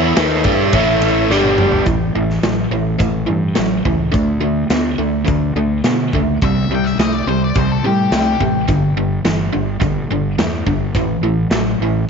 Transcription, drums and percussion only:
0.17 snare, ride
0.44 kick, ride
0.73 kick, ride
1.02 snare, ride
1.31 snare
1.44 mid tom
1.58 mid tom
1.72 floor tom
1.86 kick, closed hi-hat
2.30 snare
2.43 snare, closed hi-hat
3.00 kick, closed hi-hat
3.55 snare, closed hi-hat
3.85 kick
4.14 kick, closed hi-hat
4.70 snare, closed hi-hat
5.27 kick, closed hi-hat
5.84 snare, closed hi-hat
6.13 kick
6.42 kick, closed hi-hat
6.86 snare
6.99 snare, closed hi-hat
7.55 kick, closed hi-hat
8.12 snare, closed hi-hat
8.41 kick
8.68 kick, closed hi-hat
9.25 snare, closed hi-hat
9.82 kick, closed hi-hat
10.39 snare, closed hi-hat
10.67 kick
10.95 kick, closed hi-hat
11.51 snare, closed hi-hat

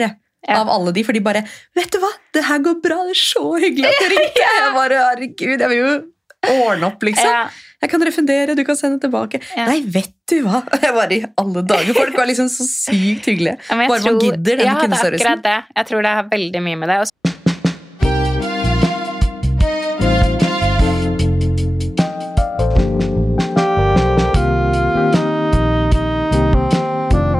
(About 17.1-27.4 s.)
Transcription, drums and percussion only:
17.25 snare
17.46 snare
17.65 snare
18.03 kick, closed hi-hat
18.25 closed hi-hat
18.42 closed hi-hat
18.64 closed hi-hat
18.81 snare, closed hi-hat
19.05 closed hi-hat
19.21 kick, closed hi-hat
19.43 closed hi-hat
19.60 kick, closed hi-hat
19.82 closed hi-hat
20.01 closed hi-hat
20.22 kick, closed hi-hat
20.40 snare, closed hi-hat
20.62 closed hi-hat
20.79 kick, open hi-hat
21.02 closed hi-hat
21.19 closed hi-hat
21.41 closed hi-hat
21.58 closed hi-hat
21.80 closed hi-hat
21.97 snare, closed hi-hat
22.20 closed hi-hat
22.37 kick, closed hi-hat
22.59 closed hi-hat
22.76 kick, snare
23.00 snare
23.39 snare
23.57 snare
23.96 snare
24.17 snare
24.34 kick, closed hi-hat
24.73 closed hi-hat
25.13 snare, closed hi-hat
25.53 kick, closed hi-hat
25.91 kick, closed hi-hat
26.32 closed hi-hat
26.53 kick
26.71 snare, closed hi-hat
27.11 kick, closed hi-hat

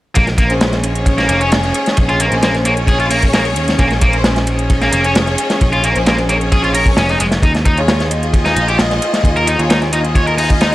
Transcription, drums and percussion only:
0.15 kick, closed hi-hat, ride
0.27 snare, closed hi-hat
0.38 kick, closed hi-hat, ride
0.50 closed hi-hat
0.61 snare, closed hi-hat, ride
0.73 snare, closed hi-hat
0.84 closed hi-hat, ride
0.95 closed hi-hat
1.06 kick, closed hi-hat, ride
1.18 snare, closed hi-hat
1.29 closed hi-hat, ride
1.41 closed hi-hat
1.52 snare, closed hi-hat, ride
1.64 snare, closed hi-hat
1.74 closed hi-hat, ride
1.86 snare, closed hi-hat
1.97 kick, closed hi-hat, ride
2.09 closed hi-hat
2.20 closed hi-hat, ride
2.32 closed hi-hat
2.43 snare, closed hi-hat, ride
2.55 snare, closed hi-hat
2.65 closed hi-hat, ride
2.77 closed hi-hat
2.87 kick, closed hi-hat, ride
3.00 closed hi-hat
3.11 closed hi-hat, open hi-hat
3.22 kick, closed hi-hat
3.33 snare, closed hi-hat, ride
3.45 closed hi-hat
3.56 closed hi-hat, ride
3.68 snare, closed hi-hat
3.79 kick, closed hi-hat, ride
3.91 snare, closed hi-hat
4.01 kick, closed hi-hat, ride
4.13 closed hi-hat
4.24 snare, closed hi-hat, ride
4.36 snare, closed hi-hat
4.47 closed hi-hat, ride
4.59 closed hi-hat
4.70 kick, closed hi-hat, ride
4.82 snare, closed hi-hat
4.93 closed hi-hat, ride
5.04 closed hi-hat
5.15 snare, closed hi-hat, ride
5.27 snare, closed hi-hat
5.38 closed hi-hat, ride
5.50 snare, closed hi-hat
5.61 kick, closed hi-hat, ride
5.73 closed hi-hat
5.84 closed hi-hat, ride
5.96 closed hi-hat
6.06 snare, closed hi-hat, ride
6.18 snare, closed hi-hat
6.29 closed hi-hat, ride
6.41 closed hi-hat
6.52 kick, closed hi-hat, ride
6.64 closed hi-hat
6.75 closed hi-hat, open hi-hat
6.86 kick, closed hi-hat
6.97 snare, closed hi-hat, ride
7.09 closed hi-hat
7.20 closed hi-hat, ride
7.32 snare, closed hi-hat
7.43 kick, closed hi-hat, ride
7.55 snare, closed hi-hat
7.65 kick, closed hi-hat, ride
7.78 closed hi-hat
7.88 snare, closed hi-hat, ride
8.00 snare, closed hi-hat
8.11 closed hi-hat, ride
8.23 closed hi-hat
8.34 kick, closed hi-hat, ride
8.46 snare, closed hi-hat
8.56 closed hi-hat, ride
8.68 closed hi-hat
8.79 snare, closed hi-hat, ride
8.91 snare, closed hi-hat
9.02 closed hi-hat, ride
9.14 snare, closed hi-hat
9.24 kick, closed hi-hat, ride
9.37 closed hi-hat
9.47 closed hi-hat, ride
9.59 closed hi-hat
9.70 snare, closed hi-hat, ride
9.82 snare, closed hi-hat
9.93 closed hi-hat, ride
10.05 closed hi-hat
10.15 kick, closed hi-hat, ride
10.27 closed hi-hat
10.38 closed hi-hat, open hi-hat
10.50 kick, closed hi-hat
10.61 snare, closed hi-hat, ride

